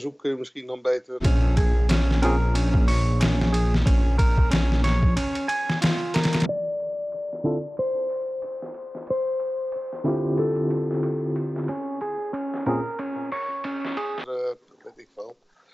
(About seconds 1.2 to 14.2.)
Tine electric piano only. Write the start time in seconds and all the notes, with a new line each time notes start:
2.22 C4 C#4 F4 G#4
7.44 D3 C4 E4 F4 A4
10.04 D3 C4 E4 F4 G4
12.66 A#2 C4 C#4 F4 G#4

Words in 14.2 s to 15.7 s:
eh, weet ik veel,